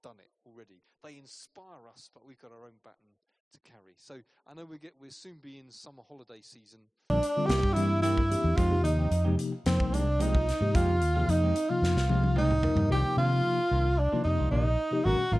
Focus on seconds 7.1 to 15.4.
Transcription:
Already playing: tenor saxophone D4
7.10 clean electric guitar F3 A#3 D4 A4
7.22 muted clean electric guitar stroke, closed hi-hat
7.35 tine electric piano D3 G3 C4 F4 A4, muted clean electric guitar stroke
7.46 fingered electric bass C2, clean electric guitar G3 A#3 E4 G4, tenor saxophone G4, closed hi-hat
7.50 snare
7.63 fingered electric bass G2, muted clean electric guitar stroke, kick
7.73 tine electric piano E3 A#3 C4 D4 G4, clean electric guitar G3, tenor saxophone E4, closed hi-hat
7.77 clean electric guitar A#3 E4 G4
7.91 muted clean electric guitar stroke
8.02 clean electric guitar G3 A#3 E4 G4, tenor saxophone E4, closed hi-hat
8.17 kick
8.30 tine electric piano E3 A#3 C4 D4 G4, muted clean electric guitar stroke, closed hi-hat
8.44 fingered electric bass E2, muted clean electric guitar stroke
8.56 fingered electric bass F2, clean electric guitar G#3 C4 D#4 G4, tenor saxophone F4, kick, closed hi-hat
8.71 tine electric piano C3 F3 A#3 D#4 G4
8.84 fingered electric bass D#2, tenor saxophone D#4, muted clean electric guitar stroke, closed hi-hat
8.98 clean electric guitar C4 D#4 G4
9.11 fingered electric bass F2, closed hi-hat
9.25 tine electric piano C3 F3 A#3 D#4 G4, clean electric guitar G#3 C4 D#4 G4
9.37 muted clean electric guitar stroke, closed hi-hat
9.52 muted clean electric guitar stroke
9.66 fingered electric bass F2, tine electric piano C3 F3 A#3 D#4 A#4, tenor saxophone C4, snare, closed hi-hat
9.79 fingered electric bass C2, muted clean electric guitar stroke, kick
9.92 clean electric guitar G#3 C4 D#4 G4, tenor saxophone D4, closed hi-hat
10.06 muted clean electric guitar stroke
10.19 tine electric piano C3 F3 A#3 D#4 F4, clean electric guitar G#3 C4 D#4 G4, tenor saxophone D#4, closed hi-hat
10.35 kick
10.48 muted clean electric guitar stroke, snare, closed hi-hat
10.61 fingered electric bass G#2, tine electric piano C3 F3 A#3 D#4 G4, muted clean electric guitar stroke
10.74 fingered electric bass F2, clean electric guitar G#3 C4 D#4 G4, tenor saxophone F4, kick, closed hi-hat
11.02 fingered electric bass D#2, muted clean electric guitar stroke, closed hi-hat
11.15 tine electric piano C3 F3 A#3 D#4 G#4, clean electric guitar C4 D#4 G4
11.28 fingered electric bass F2, tenor saxophone D#4, closed hi-hat
11.44 clean electric guitar G#3 C4 D#4 G4
11.56 closed hi-hat
11.70 tine electric piano C3 F3 A#3 D#4 F4, tenor saxophone F4, muted clean electric guitar stroke
11.82 fingered electric bass F2, snare
11.96 fingered electric bass C2, muted clean electric guitar stroke, snare
12.09 tine electric piano C3 F3 A#3 D#4 G4, clean electric guitar G#3 C4 D#4 G4, high tom
12.23 muted clean electric guitar stroke, high tom
12.36 clean electric guitar G#3 C4 D#4 G4, tenor saxophone D#4, mid tom
12.41 tenor saxophone D#4
12.51 mid tom
12.63 tine electric piano C3 F3 A#3 D#4 A#4, muted clean electric guitar stroke, floor tom
12.76 fingered electric bass G2, muted clean electric guitar stroke, floor tom
12.89 fingered electric bass C2, tine electric piano C3 F3 A#3 D#4 G4, clean electric guitar D#3 A#3 D4 F4, tenor saxophone G4
12.94 tenor saxophone G4
13.05 muted clean electric guitar stroke
13.17 fingered electric bass C3, clean electric guitar D#3 A#3 D4 F4, tenor saxophone F4
13.32 muted clean electric guitar stroke
13.45 muted clean electric guitar stroke
13.59 muted clean electric guitar stroke
13.71 fingered electric bass C2, clean electric guitar D#3 A#3 D4 F4
13.98 tenor saxophone D4, muted clean electric guitar stroke
14.12 tine electric piano C3 F3 A#3 D#4 F4, clean electric guitar D#3 A#3 D4 F4, muted fingered electric bass stroke
14.24 fingered electric bass F2, tine electric piano C3 F3 A#3 D#4 G4, tenor saxophone D#4
14.38 fingered electric bass C2, clean electric guitar A#3 D4 F4
14.51 fingered electric bass A#1, clean electric guitar D#3 A#3 D4 F4, tenor saxophone D#4
14.66 muted clean electric guitar stroke
14.79 muted clean electric guitar stroke
14.91 tine electric piano C3 F3 A#3 D#4 G4
15.05 fingered electric bass G#1, tine electric piano A#2 D#3 G#3 C#4 F#4, clean electric guitar F#3 B3 D#4 A#4, tenor saxophone F#4
15.18 muted fingered electric bass stroke, muted clean electric guitar stroke
15.32 fingered electric bass G#1, tine electric piano A#2 D#3 G#3 C#4 F4, clean electric guitar F#3 B3 D#4 A#4, tenor saxophone F4

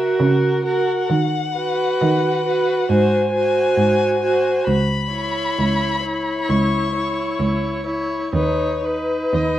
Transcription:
Already playing: viola F#4, violin A#4 E5
0.20 cello C#3
0.64 viola F#4, violin A#4 F#5
1.10 cello D#3
1.56 viola F#4, violin B4
2.01 cello D#3
2.46 viola F#4, violin B4
2.89 cello G#2, viola F#4, violin C5 G#5
3.34 viola F#4, violin C5
3.77 cello G#2
4.22 viola F#4, violin C5
4.68 cello C#2, violin B5
5.12 viola E4, violin C#5
5.59 cello C#2
6.05 viola E4, violin C#5
6.50 cello C#2, violin C#6
6.96 viola E4, violin C#5
7.39 cello C#2
7.86 viola E4, violin C#5
8.33 cello D#2, viola D#4, violin B4 C#5
8.83 viola D#4, violin B4
9.33 cello D#2, violin D#5

